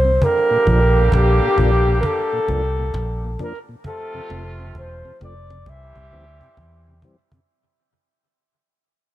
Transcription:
Already playing: fingered electric bass C2, flugelhorn C5
0.05 tonewheel organ C3
0.22 horn section D3 G3 A#3 G4, flugelhorn A#4, cajon bass
0.51 tonewheel organ A#2, cajon slap
0.67 fingered electric bass A#1, tonewheel organ F3 A#3 D4, cajon bass
0.96 tonewheel organ A#2, cajon slap
1.12 fingered electric bass A#1, flugelhorn G4, cajon bass, cajon slap
1.42 tonewheel organ A#2, cajon slap
1.58 fingered electric bass A#1, tonewheel organ F3 A#3 D4, cajon bass
1.87 tonewheel organ A#2, cajon slap
2.00 flugelhorn A#4, cajon bass
2.06 flugelhorn A4
2.33 tonewheel organ A#2
2.48 fingered electric bass C2, tonewheel organ F3 A#3 D4, cajon bass
2.79 tonewheel organ A#2
2.94 fingered electric bass A#1, cajon bass, cajon slap
3.23 tonewheel organ A#2, cajon slap
3.39 tonewheel organ F3 A#3 D4, flugelhorn A#4, cajon bass
3.69 tonewheel organ A#2
3.84 horn section C3 F3 A3 F4, flugelhorn A4, cajon bass, cajon slap
4.14 tonewheel organ F2 C3, cajon slap
4.30 fingered electric bass F1, tonewheel organ F3 A3 C4, cajon slap
4.59 tonewheel organ F2 C3, cajon slap
4.75 fingered electric bass E1, flugelhorn C5, cajon bass
5.05 tonewheel organ F2 C3, cajon slap
5.21 fingered electric bass F1, tonewheel organ F3 A3 C4, flugelhorn D5, cajon slap
5.50 tonewheel organ F2 C3, cajon slap
5.66 fingered electric bass C2, horn section E3 G3 C4 G4, flugelhorn E5, cajon bass
5.96 fingered electric bass C2, tonewheel organ C3, cajon bass
6.12 fingered electric bass D2, tonewheel organ E3 G3 C4, cajon slap
6.41 tonewheel organ C3, cajon bass
6.57 fingered electric bass E2, cajon bass
6.86 tonewheel organ C3, cajon slap
7.02 tonewheel organ E3 G3 C4, cajon bass
7.32 tonewheel organ C3, cajon bass

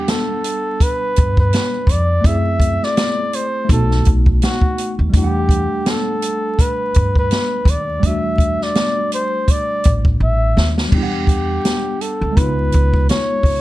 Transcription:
Already playing: tine electric piano G3 B3 D4 F#5, flugelhorn G4
0.08 flugelhorn A4, snare, closed hi-hat
0.44 closed hi-hat
0.80 flugelhorn B4, kick, closed hi-hat
1.16 upright bass G2, kick, closed hi-hat
1.37 flugelhorn B4, kick
1.53 snare, closed hi-hat
1.87 upright bass F2, flugelhorn D5, kick, closed hi-hat
2.21 upright bass F#2, tine electric piano A3 C4, kick, closed hi-hat
2.26 tine electric piano E4 G#4, flugelhorn E5
2.60 kick, closed hi-hat
2.83 flugelhorn D5, snare
2.97 snare, closed hi-hat
3.33 flugelhorn C5, closed hi-hat
3.65 tine electric piano A3 B3
3.69 upright bass B1, tine electric piano D#4 F#4, flugelhorn A4, kick, closed hi-hat
3.91 snare
4.05 upright bass B1, kick, closed hi-hat
4.26 kick
4.42 flugelhorn F#4, snare, closed hi-hat
4.61 kick
4.78 closed hi-hat
4.99 upright bass D#2
5.10 upright bass E2, tine electric piano G3 A3, kick, closed hi-hat
5.15 tine electric piano D4 E4, flugelhorn G4
5.24 tine electric piano F#5
5.49 kick, closed hi-hat
5.86 flugelhorn A4, snare, closed hi-hat
6.22 closed hi-hat
6.59 flugelhorn B4, kick, closed hi-hat
6.94 upright bass G2, kick, closed hi-hat
7.16 flugelhorn B4, kick
7.31 snare, closed hi-hat
7.65 upright bass D#2, kick, closed hi-hat
7.70 flugelhorn D5
8.00 upright bass E2, tine electric piano G3 A3, kick, closed hi-hat
8.05 tine electric piano D4 F#4, flugelhorn E5
8.38 kick, closed hi-hat
8.61 flugelhorn D5, snare
8.75 snare, closed hi-hat
9.12 flugelhorn C5, closed hi-hat
9.48 flugelhorn D5, kick, closed hi-hat
9.84 upright bass A1, kick, closed hi-hat
10.05 kick
10.20 upright bass A1, flugelhorn E5
10.57 upright bass D#2, snare
10.78 snare
10.89 upright bass E2, tine electric piano G3 B3, kick, crash
10.94 tine electric piano D4 E4, flugelhorn G4
11.03 tine electric piano F#5
11.27 kick, closed hi-hat
11.65 snare, closed hi-hat
12.01 flugelhorn A4, closed hi-hat
12.21 upright bass D2
12.32 tine electric piano G#3 B3
12.37 upright bass C#2, tine electric piano D#4 F4, flugelhorn B4, kick, closed hi-hat
12.72 upright bass C#2, kick, closed hi-hat
12.94 kick
13.09 flugelhorn C#5, snare, closed hi-hat
13.43 upright bass C#2, kick, open hi-hat

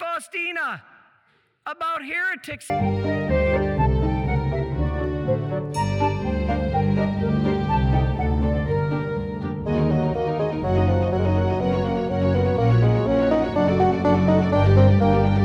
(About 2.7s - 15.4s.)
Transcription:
Already playing: harp G2 D3 D4 G4 A#4, flute section F5
2.81 double bass section G1, cello section G2, harp G2, violin section A#4, flute section G5
2.98 harp G4
3.06 viola section G3 D4, violin section A#4, flute section D#5
3.14 harp D3
3.30 cello section D2, double bass section D2, harp G4, violin section G4, flute section C5
3.47 harp F4
3.54 viola section G3 D4, violin section A#4, flute section D5
3.63 harp G4
3.78 double bass section C2, cello section C3, harp C3, violin section A4, flute section A5
3.95 harp A3
4.02 viola section G3 D#4, violin section A4, flute section G5
4.11 harp D#4 G4
4.27 double bass section C#2, cello section C#3, harp C#3, violin section A#4, flute section F#5
4.44 harp A#3
4.52 viola section G3 G4, violin section A#4, flute section E5
4.60 harp E4 G4
4.76 double bass section D2, cello section D3, harp D3, violin section F#4, flute section D5
4.93 harp A4
5.01 viola section F#3 D4, violin section A4
5.09 harp D4
5.25 double bass section A1, cello section A2, viola section A3, harp A4, flute section C5
5.42 harp G4
5.50 viola section F#3, violin section A4, flute section D5
5.59 harp A4
5.74 double bass section G1, cello section G2, harp G2, violin section D5, flute section A#5, triangle
5.91 harp G4
5.99 viola section G3 D4, violin section A#4, flute section A5
6.08 harp D3
6.23 cello section D2, double bass section D2, harp G4, violin section C5, flute section G5
6.39 harp F4
6.47 viola section G3 D4, violin section A#4, flute section F5
6.55 harp G4
6.71 double bass section G1, cello section G2, harp G2, violin section A#4, flute section G5
6.88 harp G4
6.96 viola section G3 D4, violin section A#4, flute section D#5
7.04 harp D3
7.20 double bass section D2, cello section D2, harp G4, violin section G4, flute section A#4
7.37 harp F4
7.44 viola section G3 D4, violin section A#4, flute section C5
7.53 harp G4
7.68 cello section C2, double bass section C2, harp C3, flute section A5
7.85 harp A3
7.93 viola section G3 D#4, violin section A4, flute section G5
8.01 harp D#4 G4
8.17 cello section D2, double bass section D2, harp D3, violin section A4, flute section F#5
8.34 harp D4
8.42 viola section C4 D4, violin section A4, flute section D5
8.51 harp D4 C5
8.67 double bass section G1, cello section G2, harp G2, violin section A#4, flute section A#4
8.91 viola section A#3 D4, violin section G4
9.00 harp D3
9.17 double bass section D2, cello section G2, harp A#4
9.34 harp A4
9.41 cello section F2, viola section A#3 D4, violin section G4
9.51 harp A#4
9.66 double bass section D#2, cello section D#2, harp D#3, bassoon G#3, viola section A#3, violin section F#4 D#5
9.78 viola section D#4, violin section D#4 A#4
9.90 bassoon F#3, viola section A#3, harp D#4, violin section F#4 D#5
10.03 viola section D#4, violin section D#4 A#4
10.15 double bass section D#2, cello section D#2, bassoon A#3, viola section A#3, violin section F#4 D#5, harp A#4
10.27 violin section D#4 A#4, viola section D#4
10.39 bassoon G#3, viola section A#3, harp D#4, violin section F#4 D#5
10.52 violin section D#4 A#4, viola section D#4
10.63 double bass section F#1, cello section F#2, harp F#2, bassoon F#3, viola section F#4, violin section A#4 F#5
10.76 viola section D#4, violin section F#4 D#5
10.87 bassoon F3, harp A#3, viola section F#4, violin section A#4 F#5
11.01 viola section D#4, violin section F#4 D#5
11.12 double bass section F#1, cello section F#2, bassoon F#3, viola section F#4, violin section A#4 F#5, harp A#4
11.19 bassoon G#3
11.25 bassoon F#3, viola section D#4, violin section F#4 D#5
11.37 harp A#3, viola section F#4, violin section A#4 F#5
11.48 viola section D#4, violin section F#4 D#5
11.61 double bass section F#1, cello section F#2, harp F#2, bassoon B3, viola section C#4, violin section A#4 F#5
11.73 viola section F#4, violin section C#5
11.85 bassoon A#3, harp A#3, viola section C#4, violin section A#4 F#5
11.97 viola section F#4, violin section C#5
12.09 double bass section F#1, cello section F#2, bassoon C#4, viola section C#4, violin section A#4 F#5, harp A#4
12.22 viola section F#4, violin section C#5
12.34 harp A#3, bassoon B3, viola section C#4, violin section A#4 F#5
12.46 viola section F#4, violin section C#5
12.58 double bass section A#1, cello section A#2, harp A#2, bassoon A#3, viola section C#4, violin section A#4 F#5
12.70 viola section F#4, violin section C#5
12.82 bassoon G#3, harp A#3, viola section C#4, violin section A#4 F#5
12.95 viola section F#4, violin section C#5
13.07 double bass section A#1, cello section A#2, bassoon C#4, viola section C#4, harp F#4, violin section A#4 F#5
13.19 viola section F#4, violin section C#5
13.31 harp A#3, viola section C#4, bassoon D#4, violin section A#4 F#5
13.44 viola section F#4, violin section C#5
13.55 double bass section F#1, harp F#2, cello section F#2, bassoon D4, viola section F#4, violin section A4 F#5
13.68 violin section F#4 D5, viola section A4
13.80 harp A3, bassoon F#4, viola section F#4, violin section A4 F#5
13.93 violin section F#4 D5, viola section A4
14.04 double bass section F#1, cello section F#2, bassoon D4, viola section F#4, harp A4, violin section A4 F#5
14.16 violin section F#4 D5, viola section A4
14.28 harp A3, bassoon D#4, viola section F#4, violin section A4 F#5
14.41 violin section F#4 D5, viola section A4
14.52 double bass section G1, cello section G2, harp G2, bassoon D4, viola section D4, violin section A#4 G5
14.65 viola section G4, violin section G4 D5
14.76 harp G3, bassoon C4, viola section D4, violin section A#4 G5
14.89 violin section G4 D5, viola section G4
15.00 double bass section G1, cello section G2, bassoon A#3, viola section D4, harp A#4, violin section A#4 G5
15.12 viola section G4, violin section G4 D5
15.24 harp G3, viola section D4, violin section A#4 G5
15.36 viola section G4, violin section G4 D5

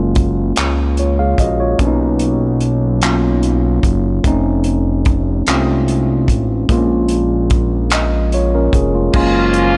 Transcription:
Already playing: analog synth bass F#1, tine electric piano G#3 A#3 C#4 F4
0.15 kick, closed hi-hat
0.56 analog synth bass C#2, clap, closed hi-hat
0.97 tine electric piano F4 C#5, closed hi-hat
1.19 tine electric piano G#4 F5
1.38 analog synth bass A#1, tine electric piano F#4 D#5, kick, closed hi-hat
1.60 tine electric piano F4 C#5
1.78 analog synth bass B1, tine electric piano F#3 A#3 C#4 D4, kick, closed hi-hat
1.87 tine electric piano D#4
2.19 closed hi-hat
2.61 closed hi-hat
3.02 tine electric piano F#3 A#3 C#4 F4, clap, closed hi-hat
3.43 closed hi-hat
3.83 analog synth bass F#1, kick, closed hi-hat
4.24 analog synth bass F1, tine electric piano A3 C4 C#4 D#4, kick, closed hi-hat
4.64 closed hi-hat
5.05 kick, closed hi-hat
5.47 analog synth bass C2, tine electric piano G#3 C4 C#4 F4, clap, closed hi-hat
5.53 tine electric piano A3
5.88 closed hi-hat
6.28 analog synth bass A1, kick, closed hi-hat
6.69 analog synth bass A#1, tine electric piano G#3 A#3 B3 F4, kick, closed hi-hat
6.77 tine electric piano C#4
7.08 closed hi-hat
7.50 kick, closed hi-hat
7.90 tine electric piano D#5, clap, closed hi-hat
8.32 tine electric piano F4 C#5, closed hi-hat
8.55 tine electric piano C#4 A#4
8.73 analog synth bass F1, tine electric piano G#4, kick, closed hi-hat
8.95 tine electric piano G#3 F4
9.13 analog synth bass F#1, horn section F3 A#3 C#4 F4, tine electric piano G#3 A#3 C#4 F4, tonewheel organ G#4 F5 G#5 A#5, kick, crash
9.54 closed hi-hat

